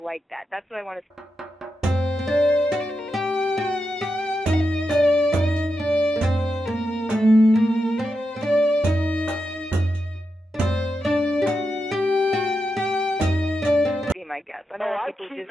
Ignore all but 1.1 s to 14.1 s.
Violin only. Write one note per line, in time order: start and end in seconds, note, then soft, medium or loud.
1.85 2.82 C5 medium
2.80 2.91 D5 medium
2.89 3.00 C5 medium
2.98 3.09 A#4 medium
3.08 3.17 C5 medium
3.16 3.60 G5 medium
3.60 3.71 G5 medium
3.71 4.03 F#5 medium
4.03 4.14 F#5 medium
4.14 4.46 G5 medium
4.47 4.55 D#5 medium
4.53 4.62 F#5 medium
4.60 4.89 D#5 medium
4.89 5.01 D#5 medium
5.01 5.34 D5 medium
5.34 5.45 D5 medium
5.45 5.70 D#5 medium
5.70 5.79 D#5 medium
5.77 6.23 D5 medium
6.21 6.67 C5 medium
6.66 7.11 A#4 medium
7.09 7.55 A4 medium
7.54 7.99 A#4 medium
7.98 8.06 C5 medium
8.04 8.13 D5 medium
8.12 8.43 C5 medium
8.41 8.86 D5 medium
8.84 10.16 D#5 medium
10.59 11.00 C5 medium
11.03 11.49 D5 medium
11.47 11.91 F#5 medium
11.90 12.78 G5 loud
12.78 13.24 G5 medium
13.22 13.68 D#5 medium
13.66 13.89 D5 medium
13.88 14.09 C5 medium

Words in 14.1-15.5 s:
see my guests. I oh, I keep just,